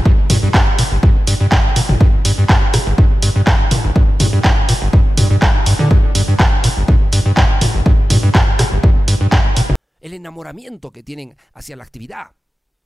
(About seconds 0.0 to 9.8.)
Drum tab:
HH |--o---o---o---o-|--o---o---o---o-|--o---o---o---o-|--o---o---o---o-|
CP |----x-------x---|----x-------x---|----x-------x---|----x-------x---|
SD |----------------|------r---------|----------------|----------------|
T2 |--o------------o|--------------o-|--o-------o----o|--------------o-|
BD |o---o---o---o---|o---o---o---o---|o---o---o---o---|o---o---o---o---|

HH |--o---o---o---o-|
CP |----x-x-----x---|
SD |------r---------|
T2 |--o------------o|
BD |o---o---o---o---|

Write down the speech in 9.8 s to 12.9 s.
el enamoramiento que tienen hacia la actividad.